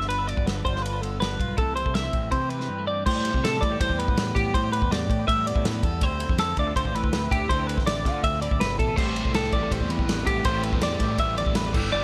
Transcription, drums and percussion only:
0.01 snare
0.10 ride
0.29 ride
0.37 kick
0.47 snare, ride
0.65 kick, ride
0.76 snare
0.86 ride
1.03 ride
1.22 snare, ride
1.40 kick, ride
1.58 kick, ride
1.77 ride
1.86 kick
1.95 snare, ride
2.13 kick, ride
2.32 kick, ride
2.50 ride
2.60 snare
3.06 kick, crash
3.25 ride
3.34 kick
3.45 snare, ride
3.62 kick, ride
3.81 kick, ride
3.90 kick
4.00 ride
4.08 kick
4.17 snare, ride
4.36 kick, ride
4.54 kick, ride
4.73 ride
4.82 kick
4.92 snare, ride
5.10 kick, ride
5.28 kick, ride
5.47 ride
5.56 kick
5.65 snare, ride
5.83 kick, ride
6.01 kick, ride
6.20 ride
6.29 kick
6.38 snare, ride
6.57 kick, ride
6.76 kick, ride
6.85 kick
6.95 ride
7.04 kick
7.13 snare, ride
7.31 kick, ride
7.50 kick, ride
7.69 ride
7.78 kick, snare
7.87 snare, ride
8.05 kick, snare, ride
8.24 kick, ride
8.42 ride
8.51 kick
8.61 snare, ride
8.79 kick, ride
8.98 kick, crash
9.16 ride
9.25 kick
9.34 snare, ride
9.44 snare
9.52 kick, ride
9.71 kick, ride
9.80 kick
9.90 ride
9.99 kick
10.09 snare, ride
10.27 kick, ride
10.45 kick, ride
10.63 ride
10.73 kick
10.81 snare, ride
11.00 kick, ride
11.18 kick, ride
11.38 ride
11.46 kick
11.55 snare, ride
11.74 kick, crash

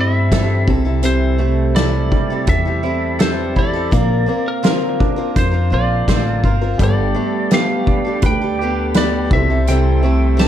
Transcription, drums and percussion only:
0.32 kick, snare, closed hi-hat
0.68 kick
1.03 closed hi-hat
1.76 snare, closed hi-hat
2.12 kick
2.47 kick, closed hi-hat
3.20 snare, closed hi-hat
3.56 kick
3.92 kick, closed hi-hat
4.64 snare, closed hi-hat
5.00 kick
5.36 kick, closed hi-hat
6.08 kick, snare, closed hi-hat
6.44 kick
6.79 kick, closed hi-hat
7.51 snare, closed hi-hat
7.87 kick
8.22 kick, closed hi-hat
8.94 snare, closed hi-hat
9.31 kick
9.67 closed hi-hat
10.39 snare, closed hi-hat

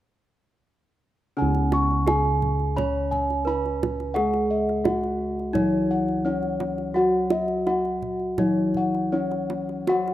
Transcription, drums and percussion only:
1.55 kendang slap
1.72 kendang high
1.91 kendang slap
2.07 kendang high
2.25 kendang slap
2.42 kendang low
2.60 kendang slap
2.78 kendang high, kendang low
3.12 kendang low
3.30 kendang slap
3.66 kendang slap
3.83 kendang high, kendang low
4.00 kendang slap
4.16 kendang high
4.34 kendang slap
4.69 kendang slap
4.85 kendang high, kendang low
5.04 kendang slap
5.39 kendang slap
5.55 kendang low
6.08 kendang slap
6.43 kendang slap
6.60 kendang high, kendang low
6.78 kendang slap
7.30 kendang high
7.48 kendang slap
7.67 kendang high
7.85 kendang slap
8.02 kendang low
8.20 kendang slap
8.38 kendang high, kendang low
8.74 kendang low
8.95 kendang slap
9.31 kendang slap
9.50 kendang high
9.69 kendang slap
9.87 kendang high
10.08 kendang slap

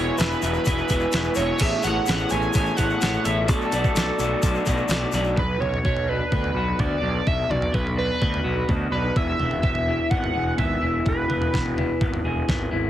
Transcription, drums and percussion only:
0.18 snare, open hi-hat, shaker
0.31 shaker
0.42 open hi-hat, shaker
0.54 shaker
0.65 kick, open hi-hat, shaker
0.78 shaker
0.89 kick, open hi-hat, shaker
1.00 shaker
1.12 snare, open hi-hat, shaker
1.24 shaker
1.35 snare, open hi-hat, shaker
1.59 kick, crash, shaker
1.83 open hi-hat, shaker
2.06 snare, open hi-hat, shaker
2.18 shaker
2.29 open hi-hat, shaker
2.42 shaker
2.53 kick, open hi-hat, shaker
2.66 shaker
2.77 kick, open hi-hat, shaker
2.90 shaker
3.01 snare, open hi-hat, shaker
3.13 shaker
3.25 open hi-hat, shaker
3.48 kick, open hi-hat, shaker
3.61 shaker
3.72 open hi-hat, shaker
3.84 kick, shaker
3.96 snare, open hi-hat, shaker
4.19 open hi-hat, shaker
4.43 kick, open hi-hat, shaker
4.55 shaker
4.66 kick, open hi-hat, shaker
4.77 shaker
4.89 snare, open hi-hat, shaker
5.12 snare, open hi-hat, shaker
5.24 shaker
5.37 kick, floor tom
5.62 mid tom
5.74 floor tom
5.85 kick
5.97 floor tom
6.32 kick
6.44 floor tom
6.79 kick, floor tom
7.27 kick, floor tom
7.51 mid tom
7.62 floor tom
7.74 kick
7.87 floor tom
8.22 kick
8.34 floor tom
8.69 kick, floor tom
9.16 kick, floor tom
9.40 mid tom
9.51 floor tom
9.63 kick
9.75 floor tom
10.11 kick
10.24 floor tom
10.58 kick, floor tom
11.06 kick, floor tom
11.30 mid tom
11.42 floor tom
11.54 kick, snare, mid tom
11.66 floor tom
11.78 mid tom
12.01 kick
12.14 floor tom
12.49 kick, snare, floor tom

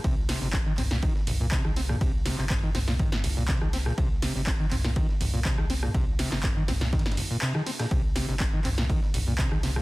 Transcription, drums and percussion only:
0.04 kick, ride
0.29 snare, open hi-hat
0.42 snare
0.53 kick, snare, clap, ride
0.78 clap, mid tom, open hi-hat, ride
0.91 snare, ride
1.03 kick, ride
1.16 snare
1.27 mid tom, open hi-hat, ride
1.51 kick, snare, clap, ride
1.65 cross-stick
1.76 snare, open hi-hat, ride
1.89 cross-stick, mid tom
2.01 kick, ride
2.26 snare, open hi-hat, ride
2.38 clap
2.50 kick, snare, clap, mid tom, ride
2.75 snare, mid tom, open hi-hat, ride
2.88 snare, ride
2.99 kick, mid tom, ride
3.12 snare, mid tom
3.24 open hi-hat, ride
3.48 kick, snare, clap, ride
3.61 cross-stick
3.73 snare, open hi-hat, ride
3.86 cross-stick
3.98 kick, ride
4.22 snare, open hi-hat
4.35 snare
4.47 kick, snare, clap, ride
4.71 clap, mid tom, open hi-hat, ride
4.84 snare, ride
4.96 kick, ride
5.09 snare
5.21 mid tom, open hi-hat, ride
5.45 kick, snare, clap, ride
5.58 cross-stick
5.70 snare, open hi-hat, ride
5.83 cross-stick, mid tom
5.94 kick, ride
6.19 snare, open hi-hat, ride
6.32 snare, clap
6.43 kick, snare, clap, mid tom, ride
6.68 snare, mid tom, open hi-hat, ride
6.81 snare, ride
6.93 kick, snare, mid tom, ride
6.99 snare, ride
7.06 snare, mid tom, ride
7.12 snare, ride
7.17 open hi-hat, ride
7.42 snare, clap, ride
7.55 cross-stick
7.67 snare, open hi-hat, ride
7.79 cross-stick, snare, ride
7.91 kick, ride
8.16 snare, open hi-hat
8.29 snare
8.40 kick, snare, clap, ride
8.65 clap, mid tom, open hi-hat, ride
8.78 snare, ride
8.90 kick, ride
9.03 snare
9.14 mid tom, open hi-hat, ride
9.38 kick, snare, clap, ride
9.52 cross-stick
9.63 snare, open hi-hat, ride
9.76 cross-stick, mid tom

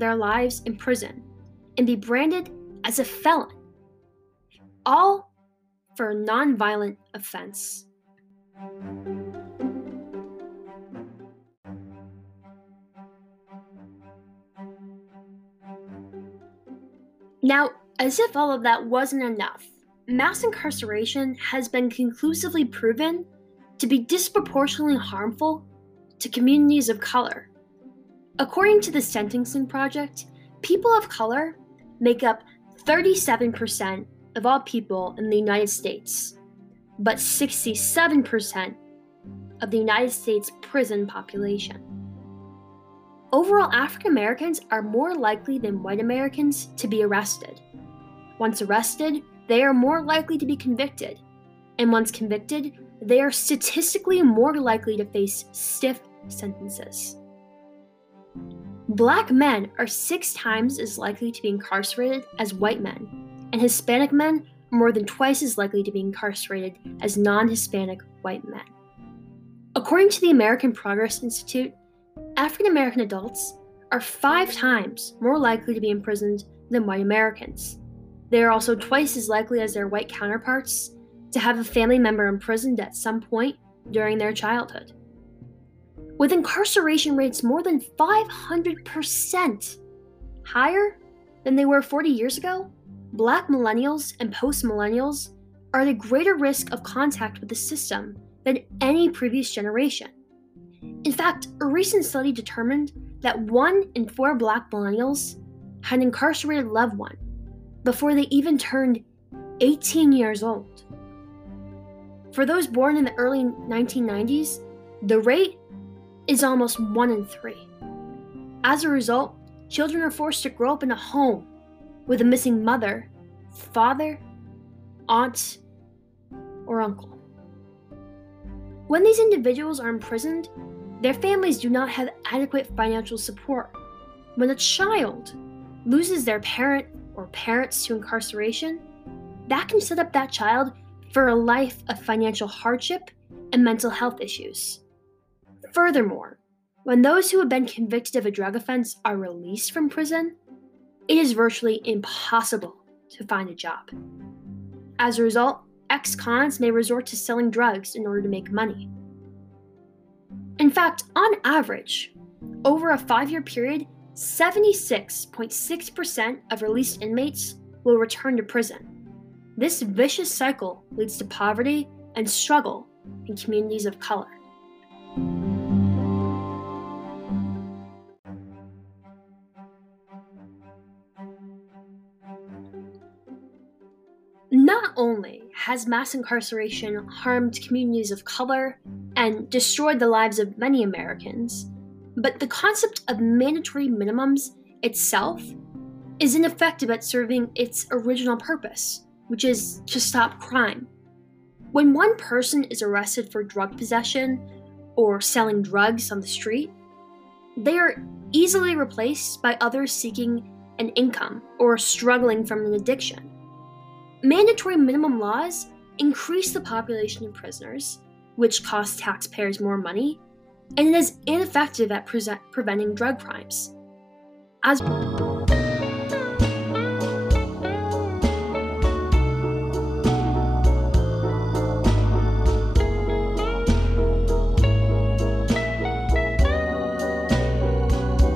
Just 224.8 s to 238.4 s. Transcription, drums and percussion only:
224.87 high tom
225.02 mid tom
225.18 mid tom
225.48 kick, closed hi-hat, crash
226.09 closed hi-hat
226.39 snare, closed hi-hat
227.00 snare, closed hi-hat
227.31 kick, closed hi-hat
227.91 closed hi-hat
228.22 snare, closed hi-hat
228.82 kick, snare, closed hi-hat
229.12 kick, closed hi-hat
229.73 closed hi-hat
230.04 snare, closed hi-hat
230.64 kick, closed hi-hat
230.94 kick, closed hi-hat
231.55 closed hi-hat
231.84 snare, closed hi-hat
232.46 kick, snare, closed hi-hat
232.75 kick, closed hi-hat
233.37 closed hi-hat
233.67 snare, closed hi-hat
234.28 closed hi-hat
234.57 kick, closed hi-hat
235.18 closed hi-hat
235.48 snare, closed hi-hat
236.09 kick, closed hi-hat
236.39 kick, closed hi-hat
236.99 closed hi-hat
237.29 snare, closed hi-hat
237.90 kick, snare, closed hi-hat
238.19 kick, closed hi-hat

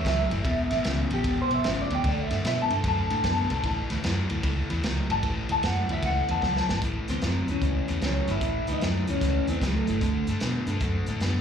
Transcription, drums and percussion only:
0.05 kick, snare, ride
0.31 ride
0.45 kick, ride
0.71 snare, ride
0.84 snare, ride
1.10 ride
1.24 kick, ride
1.51 ride
1.64 snare, ride
1.90 ride
2.04 kick, ride
2.31 snare, ride
2.45 snare, ride
2.70 ride
2.84 kick, ride
3.10 ride
3.24 kick, snare, ride
3.50 ride
3.63 kick, ride
3.90 snare, ride
4.04 snare, ride
4.30 ride
4.43 kick, ride
4.70 ride
4.83 snare, ride
5.10 ride
5.23 kick, ride
5.49 ride
5.63 snare, ride
5.89 ride
6.03 kick, ride
6.28 ride
6.42 kick, snare
6.57 snare
6.69 snare
6.82 kick, closed hi-hat
7.08 snare, closed hi-hat
7.22 snare, closed hi-hat
7.48 closed hi-hat
7.62 kick, closed hi-hat
7.88 closed hi-hat
8.02 snare, closed hi-hat
8.28 closed hi-hat
8.41 kick, closed hi-hat
8.67 closed hi-hat
8.81 snare, closed hi-hat
9.07 closed hi-hat
9.21 kick, closed hi-hat
9.47 closed hi-hat
9.61 kick, snare, closed hi-hat
9.87 closed hi-hat
10.01 kick, closed hi-hat
10.27 closed hi-hat
10.40 snare, closed hi-hat
10.67 closed hi-hat
10.80 kick, closed hi-hat
11.06 closed hi-hat
11.20 snare, closed hi-hat

